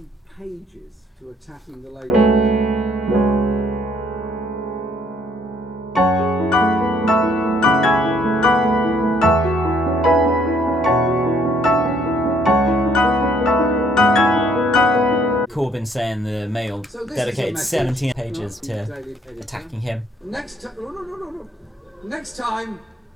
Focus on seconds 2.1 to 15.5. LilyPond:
\new Staff \with { instrumentName = "Grand piano" } { \time 4/4 \key fis \minor \tempo 4 = 75 << { a4 gis2 r4 | \tuplet 3/2 { <cis'' fis'' a'' cis'''>4 <fis'' b'' d''' fis'''>8~ <fis'' b'' d''' fis'''>8 <e'' a'' cis''' e'''>4 } <fis'' b'' d''' fis'''>16 <gis'' cis''' e''' gis'''>8. <fis'' b'' d''' fis'''>4 | <e'' a'' cis''' e'''>4 <b' e'' gis'' b''>4 <cis'' fis'' a'' cis'''>4 <e'' a'' cis''' e'''>4 | \tuplet 3/2 { <cis'' fis'' a'' cis'''>4 <fis'' b'' dis''' fis'''>8~ <fis'' b'' dis''' fis'''>8 <e'' a'' cis''' e'''>4 } <fis'' b'' dis''' fis'''>16 <gis'' cis''' e''' gis'''>8. <fis'' b'' dis''' fis'''>4 | } \\ { <cis, fis' b' cis'' gis''>4 <cis, fis' b' cis'' gis''>2. | fis,16 gis'16 e'16 a16 b16 a16 e'16 a16 cis16 gis'16 e'16 a16 b16 a16 e'16 a16 | e,16 fis'16 e'16 cis'16 d'16 cis'16 e'16 cis'16 b,16 fis'16 e'16 cis'16 d'16 cis'16 e'16 cis'16 | cis,16 e'16 dis'16 b16 cis'16 b16 dis'16 b16 gis,16 e'16 dis'16 b16 cis'16 b16 dis'16 b16 | } >> }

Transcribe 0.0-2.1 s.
pages to attacking the Labour.